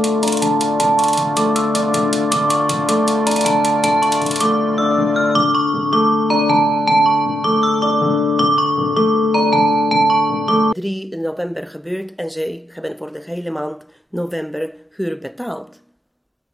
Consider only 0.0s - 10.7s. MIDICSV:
0, 0, Header, 1, 5, 480
1, 0, Start_track
1, 0, Key_signature, -1, "minor"
1, 0, Tempo, 379747
1, 1010, Time_signature, 4, 2, 24, 8
1, 13558, End_track
2, 0, Start_track
2, 0, Title_t, "Synth bell"
2, 0, Program_c, 0, 98
2, 286, Note_on_c, 0, 82, 79
2, 514, Note_off_c, 0, 82, 0
2, 528, Note_on_c, 0, 81, 76
2, 980, Note_off_c, 0, 81, 0
2, 1009, Note_on_c, 0, 81, 107
2, 1236, Note_off_c, 0, 81, 0
2, 1242, Note_on_c, 0, 85, 71
2, 1696, Note_off_c, 0, 85, 0
2, 1727, Note_on_c, 0, 86, 86
2, 1955, Note_off_c, 0, 86, 0
2, 1967, Note_on_c, 0, 88, 81
2, 2195, Note_off_c, 0, 88, 0
2, 2203, Note_on_c, 0, 86, 72
2, 2883, Note_off_c, 0, 86, 0
2, 2926, Note_on_c, 0, 86, 99
2, 3154, Note_off_c, 0, 86, 0
2, 3165, Note_on_c, 0, 85, 82
2, 3618, Note_off_c, 0, 85, 0
2, 3650, Note_on_c, 0, 86, 73
2, 3876, Note_off_c, 0, 86, 0
2, 4127, Note_on_c, 0, 82, 76
2, 4355, Note_off_c, 0, 82, 0
2, 4360, Note_on_c, 0, 81, 81
2, 4816, Note_off_c, 0, 81, 0
2, 4850, Note_on_c, 0, 81, 103
2, 5076, Note_off_c, 0, 81, 0
2, 5083, Note_on_c, 0, 85, 83
2, 5537, Note_off_c, 0, 85, 0
2, 5569, Note_on_c, 0, 86, 80
2, 6021, Note_off_c, 0, 86, 0
2, 6041, Note_on_c, 0, 88, 82
2, 6496, Note_off_c, 0, 88, 0
2, 6523, Note_on_c, 0, 89, 83
2, 6753, Note_off_c, 0, 89, 0
2, 6766, Note_on_c, 0, 86, 114
2, 6994, Note_off_c, 0, 86, 0
2, 7010, Note_on_c, 0, 85, 83
2, 7461, Note_off_c, 0, 85, 0
2, 7492, Note_on_c, 0, 86, 86
2, 7718, Note_off_c, 0, 86, 0
2, 7966, Note_on_c, 0, 82, 84
2, 8194, Note_off_c, 0, 82, 0
2, 8210, Note_on_c, 0, 81, 82
2, 8661, Note_off_c, 0, 81, 0
2, 8690, Note_on_c, 0, 81, 114
2, 8916, Note_off_c, 0, 81, 0
2, 8921, Note_on_c, 0, 85, 76
2, 9376, Note_off_c, 0, 85, 0
2, 9408, Note_on_c, 0, 86, 89
2, 9635, Note_off_c, 0, 86, 0
2, 9645, Note_on_c, 0, 88, 86
2, 9874, Note_off_c, 0, 88, 0
2, 9886, Note_on_c, 0, 86, 77
2, 10564, Note_off_c, 0, 86, 0
2, 10608, Note_on_c, 0, 86, 108
2, 10835, Note_off_c, 0, 86, 0
2, 10846, Note_on_c, 0, 85, 87
2, 11299, Note_off_c, 0, 85, 0
2, 11332, Note_on_c, 0, 86, 77
2, 11557, Note_off_c, 0, 86, 0
2, 11810, Note_on_c, 0, 82, 80
2, 12036, Note_off_c, 0, 82, 0
2, 12041, Note_on_c, 0, 81, 89
2, 12496, Note_off_c, 0, 81, 0
2, 12530, Note_on_c, 0, 81, 105
2, 12756, Note_off_c, 0, 81, 0
2, 12765, Note_on_c, 0, 85, 86
2, 13218, Note_off_c, 0, 85, 0
2, 13250, Note_on_c, 0, 86, 86
2, 13558, Note_off_c, 0, 86, 0
2, 13558, End_track
3, 0, Start_track
3, 0, Title_t, "Accordion"
3, 0, Program_c, 1, 21
3, 0, Note_on_c, 1, 50, 79
3, 0, Note_on_c, 1, 57, 69
3, 0, Note_on_c, 1, 65, 70
3, 0, Note_on_c, 1, 74, 85
3, 2891, Note_off_c, 1, 50, 0
3, 2930, Note_on_c, 1, 50, 78
3, 6719, Note_off_c, 1, 57, 0
3, 6719, Note_off_c, 1, 65, 0
3, 6719, Note_off_c, 1, 74, 0
3, 6731, Note_off_c, 1, 50, 0
3, 13558, End_track
4, 0, Start_track
4, 0, Title_t, "Grand piano"
4, 0, Program_c, 2, 0
4, 0, Control_c, 2, 64, 127
4, 0, Note_on_c, 2, 50, 70
4, 0, Note_on_c, 2, 57, 94
4, 291, Note_on_c, 2, 62, 82
4, 512, Note_off_c, 2, 50, 0
4, 531, Note_on_c, 2, 50, 83
4, 992, Note_off_c, 2, 50, 0
4, 1009, Note_off_c, 2, 57, 0
4, 1011, Note_on_c, 2, 50, 83
4, 1470, Note_off_c, 2, 50, 0
4, 1489, Note_on_c, 2, 50, 66
4, 1490, Note_off_c, 2, 62, 0
4, 1729, Note_on_c, 2, 57, 84
4, 2210, Note_on_c, 2, 62, 76
4, 2430, Note_off_c, 2, 50, 0
4, 2449, Note_on_c, 2, 50, 83
4, 2912, Note_off_c, 2, 50, 0
4, 2929, Note_off_c, 2, 57, 0
4, 2930, Note_off_c, 2, 62, 0
4, 2931, Note_on_c, 2, 50, 84
4, 2948, Control_c, 2, 64, 0
4, 3148, Control_c, 2, 64, 127
4, 3389, Note_off_c, 2, 50, 0
4, 3408, Note_on_c, 2, 50, 71
4, 3648, Note_on_c, 2, 57, 91
4, 4129, Note_on_c, 2, 62, 78
4, 4349, Note_off_c, 2, 50, 0
4, 4368, Note_on_c, 2, 50, 80
4, 4828, Note_off_c, 2, 50, 0
4, 4847, Note_on_c, 2, 50, 88
4, 4849, Note_off_c, 2, 57, 0
4, 5308, Note_off_c, 2, 50, 0
4, 5327, Note_on_c, 2, 50, 70
4, 5329, Note_off_c, 2, 62, 0
4, 5568, Note_on_c, 2, 57, 95
4, 6049, Note_on_c, 2, 62, 80
4, 6270, Note_off_c, 2, 50, 0
4, 6289, Note_on_c, 2, 50, 91
4, 6749, Note_off_c, 2, 50, 0
4, 6768, Note_on_c, 2, 50, 90
4, 6769, Note_off_c, 2, 57, 0
4, 6769, Note_off_c, 2, 62, 0
4, 6787, Control_c, 2, 64, 0
4, 6983, Control_c, 2, 64, 127
4, 7231, Note_off_c, 2, 50, 0
4, 7250, Note_on_c, 2, 50, 75
4, 7489, Note_on_c, 2, 57, 103
4, 7969, Note_on_c, 2, 62, 87
4, 8190, Note_off_c, 2, 50, 0
4, 8209, Note_on_c, 2, 50, 89
4, 8671, Note_off_c, 2, 50, 0
4, 8689, Note_off_c, 2, 57, 0
4, 8690, Note_on_c, 2, 50, 91
4, 9151, Note_off_c, 2, 50, 0
4, 9169, Note_off_c, 2, 62, 0
4, 9170, Note_on_c, 2, 50, 71
4, 9410, Note_on_c, 2, 57, 92
4, 9891, Note_on_c, 2, 62, 82
4, 10111, Note_off_c, 2, 50, 0
4, 10130, Note_on_c, 2, 50, 90
4, 10591, Note_off_c, 2, 50, 0
4, 10610, Note_off_c, 2, 57, 0
4, 10610, Note_off_c, 2, 62, 0
4, 10610, Note_on_c, 2, 50, 91
4, 10624, Control_c, 2, 64, 0
4, 10879, Control_c, 2, 64, 127
4, 11071, Note_off_c, 2, 50, 0
4, 11090, Note_on_c, 2, 50, 79
4, 11330, Note_on_c, 2, 57, 98
4, 11811, Note_on_c, 2, 62, 84
4, 12031, Note_off_c, 2, 50, 0
4, 12050, Note_on_c, 2, 50, 88
4, 12512, Note_off_c, 2, 50, 0
4, 12530, Note_off_c, 2, 57, 0
4, 12531, Note_on_c, 2, 50, 93
4, 12992, Note_off_c, 2, 50, 0
4, 13010, Note_off_c, 2, 62, 0
4, 13011, Note_on_c, 2, 50, 75
4, 13252, Note_on_c, 2, 57, 96
4, 13558, Note_off_c, 2, 50, 0
4, 13558, Note_off_c, 2, 57, 0
4, 13558, End_track
5, 0, Start_track
5, 0, Title_t, "Drums"
5, 49, Note_on_c, 9, 42, 79
5, 176, Note_off_c, 9, 42, 0
5, 289, Note_on_c, 9, 42, 65
5, 349, Note_off_c, 9, 42, 0
5, 349, Note_on_c, 9, 42, 64
5, 409, Note_off_c, 9, 42, 0
5, 409, Note_on_c, 9, 42, 63
5, 470, Note_off_c, 9, 42, 0
5, 470, Note_on_c, 9, 42, 63
5, 534, Note_off_c, 9, 42, 0
5, 534, Note_on_c, 9, 42, 84
5, 660, Note_off_c, 9, 42, 0
5, 769, Note_on_c, 9, 42, 85
5, 896, Note_off_c, 9, 42, 0
5, 1009, Note_on_c, 9, 42, 86
5, 1136, Note_off_c, 9, 42, 0
5, 1249, Note_on_c, 9, 42, 57
5, 1310, Note_off_c, 9, 42, 0
5, 1310, Note_on_c, 9, 42, 58
5, 1370, Note_off_c, 9, 42, 0
5, 1370, Note_on_c, 9, 42, 57
5, 1430, Note_off_c, 9, 42, 0
5, 1430, Note_on_c, 9, 42, 60
5, 1485, Note_off_c, 9, 42, 0
5, 1485, Note_on_c, 9, 42, 70
5, 1611, Note_off_c, 9, 42, 0
5, 1728, Note_on_c, 9, 42, 85
5, 1855, Note_off_c, 9, 42, 0
5, 1970, Note_on_c, 9, 42, 78
5, 2097, Note_off_c, 9, 42, 0
5, 2212, Note_on_c, 9, 42, 82
5, 2338, Note_off_c, 9, 42, 0
5, 2454, Note_on_c, 9, 42, 84
5, 2581, Note_off_c, 9, 42, 0
5, 2690, Note_on_c, 9, 42, 81
5, 2816, Note_off_c, 9, 42, 0
5, 2931, Note_on_c, 9, 42, 87
5, 3057, Note_off_c, 9, 42, 0
5, 3164, Note_on_c, 9, 42, 71
5, 3290, Note_off_c, 9, 42, 0
5, 3405, Note_on_c, 9, 42, 68
5, 3531, Note_off_c, 9, 42, 0
5, 3649, Note_on_c, 9, 42, 86
5, 3775, Note_off_c, 9, 42, 0
5, 3890, Note_on_c, 9, 42, 78
5, 4016, Note_off_c, 9, 42, 0
5, 4130, Note_on_c, 9, 42, 66
5, 4189, Note_off_c, 9, 42, 0
5, 4189, Note_on_c, 9, 42, 65
5, 4249, Note_off_c, 9, 42, 0
5, 4249, Note_on_c, 9, 42, 64
5, 4309, Note_off_c, 9, 42, 0
5, 4309, Note_on_c, 9, 42, 66
5, 4374, Note_off_c, 9, 42, 0
5, 4374, Note_on_c, 9, 42, 84
5, 4500, Note_off_c, 9, 42, 0
5, 4609, Note_on_c, 9, 42, 87
5, 4735, Note_off_c, 9, 42, 0
5, 4850, Note_on_c, 9, 42, 85
5, 4976, Note_off_c, 9, 42, 0
5, 5090, Note_on_c, 9, 42, 42
5, 5209, Note_off_c, 9, 42, 0
5, 5209, Note_on_c, 9, 42, 72
5, 5330, Note_off_c, 9, 42, 0
5, 5330, Note_on_c, 9, 42, 43
5, 5389, Note_off_c, 9, 42, 0
5, 5389, Note_on_c, 9, 42, 51
5, 5448, Note_off_c, 9, 42, 0
5, 5448, Note_on_c, 9, 42, 62
5, 5508, Note_off_c, 9, 42, 0
5, 5508, Note_on_c, 9, 42, 71
5, 5568, Note_off_c, 9, 42, 0
5, 5568, Note_on_c, 9, 42, 84
5, 5694, Note_off_c, 9, 42, 0
5, 13558, End_track
0, 0, End_of_file